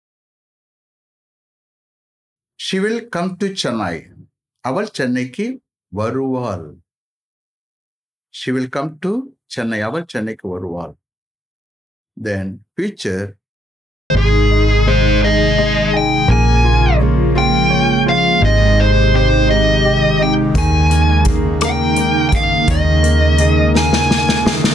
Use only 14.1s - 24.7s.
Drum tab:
HH |------------|------------|------------|x-x-x-x-x-x-|
SD |------------|------------|------------|------r-----|
BD |------------|------------|------------|o---o-----o-|

HH |x-x-x-------|
SD |------oooooo|
BD |o-----------|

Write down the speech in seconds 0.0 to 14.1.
she will come to chennai அவள் சென்னைக்கு வருவாள் she will come to Chennai அவள் சென்னைக்கு வருவாள் then future